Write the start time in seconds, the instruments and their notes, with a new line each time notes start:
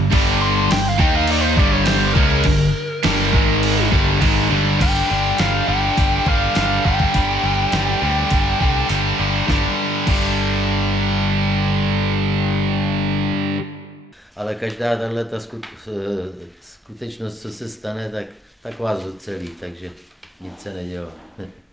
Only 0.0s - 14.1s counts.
Already playing: picked electric bass G1
0.12 picked electric bass G1, distorted electric guitar G2 D3 G3, kick, crash
0.42 lead electric guitar C6
0.71 picked electric bass G1, distorted electric guitar G2 D3, lead electric guitar G5, snare, crash
0.89 lead electric guitar F5
0.99 picked electric bass D#2, distorted electric guitar D#3 A#3 D#4, lead electric guitar G5, kick
1.16 lead electric guitar F5
1.27 lead electric guitar D5, crash
1.42 lead electric guitar C5
1.57 picked electric bass G1, distorted electric guitar G2 D3 G3, lead electric guitar D5, kick, snare
1.73 lead electric guitar C#5
1.84 lead electric guitar C5, snare, crash
2.13 picked electric bass C#2, distorted electric guitar C#3 G#3 C#4, lead electric guitar A#4, kick
2.44 picked electric bass G1, distorted electric guitar G2 D3, kick, crash
3.03 picked electric bass G1, distorted electric guitar G2 D3 G3, snare, crash
3.33 picked electric bass G#1, distorted electric guitar G#2 D#3 G#3, kick
3.63 crash
3.92 picked electric bass G1, distorted electric guitar G2 D3 G3, kick, snare
4.21 picked electric bass G#1, distorted electric guitar G#2 D#3 G#3, kick, crash
4.50 picked electric bass G1, distorted electric guitar G2 D3 G3
4.80 picked electric bass G1, distorted electric guitar G2 D3 G3, lead electric guitar G5, kick, open hi-hat, crash
5.10 picked electric bass G1, distorted electric guitar G2 D3 G3
5.38 picked electric bass G1, distorted electric guitar G2 D3 G3, lead electric guitar F5, snare, open hi-hat
5.68 picked electric bass G1, distorted electric guitar G2 D3 G3, lead electric guitar G5
5.97 picked electric bass G1, distorted electric guitar G2 D3 G3, kick, open hi-hat
6.26 picked electric bass G1, distorted electric guitar G2 D3 G3, lead electric guitar F5, kick
6.55 picked electric bass G1, distorted electric guitar G2 D3 G3, lead electric guitar F5, snare, open hi-hat
6.85 picked electric bass G1, distorted electric guitar G2 D3 G3, lead electric guitar G5, kick
7.00 kick
7.14 picked electric bass G1, distorted electric guitar G2 D3 G3, kick, open hi-hat
7.43 picked electric bass G1, distorted electric guitar G2 D3 G3
7.72 picked electric bass G1, distorted electric guitar G2 D3 G3, snare, open hi-hat
8.02 picked electric bass D2, distorted electric guitar G2 D3 G3
8.30 picked electric bass G1, distorted electric guitar G2 D3 G3, kick, open hi-hat
8.60 picked electric bass C2, distorted electric guitar G2 D3 G3, kick
8.89 picked electric bass G1, distorted electric guitar G2 D3 G3, open hi-hat
9.19 picked electric bass G1, distorted electric guitar G2 D3 G3
9.47 picked electric bass G1, distorted electric guitar G2 D3, kick, snare
9.52 distorted electric guitar G3
10.07 picked electric bass G1, distorted electric guitar G2 D3, kick, crash
10.12 distorted electric guitar G3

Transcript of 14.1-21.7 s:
ale každá tahle ta skutečnost, co se stane, tak, tak vás ocelí, takže nic se nedělá.